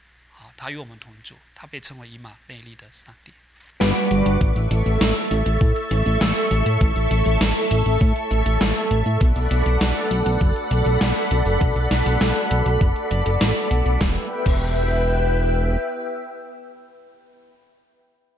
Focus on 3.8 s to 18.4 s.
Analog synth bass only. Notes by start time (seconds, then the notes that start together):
3.81 G1
4.11 G1
4.26 G1
4.41 A1
4.56 A1
4.71 A1
4.86 A1
5.01 A1
5.31 A1
5.46 A1
5.61 A2
5.91 A1
6.06 A1
6.21 A1
6.51 A1
6.66 A2
6.81 A1
6.96 A1
7.11 A1
7.26 A1
7.41 A1
7.71 A1
7.86 A1
8.01 A2
8.31 A1
8.46 A1
8.61 A1
8.91 A1
9.06 A2
9.21 B1
9.36 B1
9.51 B1
9.66 B1
9.81 B1
10.11 B1
10.26 B1
10.41 F#1
10.71 B1
10.86 B1
11.01 B1
11.31 B1
11.46 F#1
11.61 B1
11.76 B1
11.91 B1
12.06 B1
12.21 B1
12.51 B1
12.66 B1
12.81 F#1
13.11 F#1
13.26 F#1
13.41 A1
13.71 B1
13.86 B1
14.01 E1
14.46 E1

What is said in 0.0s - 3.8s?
啊，他与我们同住，他被称为以马内利的上帝。